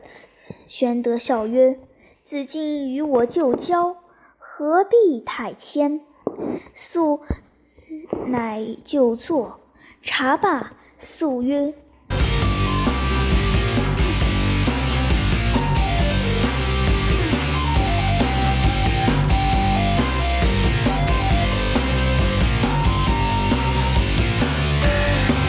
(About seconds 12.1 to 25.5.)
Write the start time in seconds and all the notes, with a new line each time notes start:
12.18 G1 G2 D3 G3 A#4, kick, open hi-hat
12.42 G1 G2 D3 G3 G4, kick, open hi-hat
12.65 F4, open hi-hat
12.86 C2 C3 G3 C4 G4, snare, open hi-hat
13.10 snare, open hi-hat
13.30 G1 G2 D3 G3, kick, open hi-hat
13.52 A#1 A#2 F3 A#3, kick, open hi-hat
13.76 G1 G2 D3, snare, open hi-hat
13.99 G1 G2 D3 G3, kick, open hi-hat
14.20 G1 G2 D3 G3, kick, open hi-hat
14.44 open hi-hat
14.65 C2 C3 G3 C4, snare, open hi-hat
14.89 snare, open hi-hat
15.09 G1 G2 D3 G3, kick, open hi-hat
15.32 A#1 A#2 F3 A#3, kick, open hi-hat
15.53 G1 G2 D3 A#5, snare, open hi-hat
15.75 G1 G2 D3 G3 G5, kick, open hi-hat
15.87 F5
15.98 G1 G2 D3 G3 D5, kick, open hi-hat
16.11 C5
16.21 A#4, open hi-hat
16.42 C2 C3 G3 C4 G4, snare, open hi-hat
16.66 open hi-hat
16.86 G1 G2 D3 G3, kick, open hi-hat
17.09 A#1 A#2 F3 A#3, kick, open hi-hat
17.31 D2 D3 A3 D4, snare, open hi-hat
17.54 C6, open hi-hat
17.65 A#5
17.75 G1 G2 D3 G3 G5, kick, open hi-hat
17.87 F5
17.98 G5, open hi-hat
18.08 F5
18.18 C2 C3 G3 C4 G5, snare, open hi-hat
18.42 snare, open hi-hat
18.62 G1 G2 D3 G3, kick, open hi-hat
18.84 A#1 A#2 F3 A#3, kick, open hi-hat
19.06 G1 G2 D3, snare, open hi-hat
19.29 G1 G2 D3 G3 G5, kick, open hi-hat
19.51 G1 G2 D3 G3, kick, open hi-hat
19.75 F5, open hi-hat
19.96 C2 C3 G3 C4 C5, snare, open hi-hat
20.20 F5, open hi-hat
20.42 G1 G2 D3 G3 A#4, kick, open hi-hat
20.64 A#1 A#2 F3 A#3, kick, open hi-hat
20.85 G1 G2 D3 G5, snare, open hi-hat
20.96 F5
21.07 G1 G2 D3 G3 C5, kick, open hi-hat
21.20 G5
21.29 G1 G2 D3 G3 F5, kick, open hi-hat
21.41 C5
21.53 C5, open hi-hat
21.75 C2 C3 G3 C4, snare, open hi-hat
21.96 open hi-hat
22.18 G1 G2 D3 G3, kick, open hi-hat
22.40 A#1 A#2 F3 A#3, kick, open hi-hat
22.63 G1 G2 D3 F5 A#5, snare, open hi-hat
22.85 G1 G2 D3 G3 G5 C6, kick, open hi-hat
23.06 G1 G2 D3 G3 A#5, kick, open hi-hat
23.29 open hi-hat
23.51 C2 C3 G3 C4, snare, open hi-hat
23.74 snare, open hi-hat
23.96 G1 G2 D3 G3, kick, open hi-hat
24.18 A#1 A#2 F3 A#3, kick, open hi-hat
24.39 D2 D3 A3 D4, snare, open hi-hat
24.63 open hi-hat
24.82 G1 G2 D3 G3 D4 D5, kick, crash
25.06 G1
25.14 C4 C5
25.29 D2, snare, crash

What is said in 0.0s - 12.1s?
玄德笑曰：“子敬与我旧交，何必太谦？”肃乃就坐。茶罢，肃曰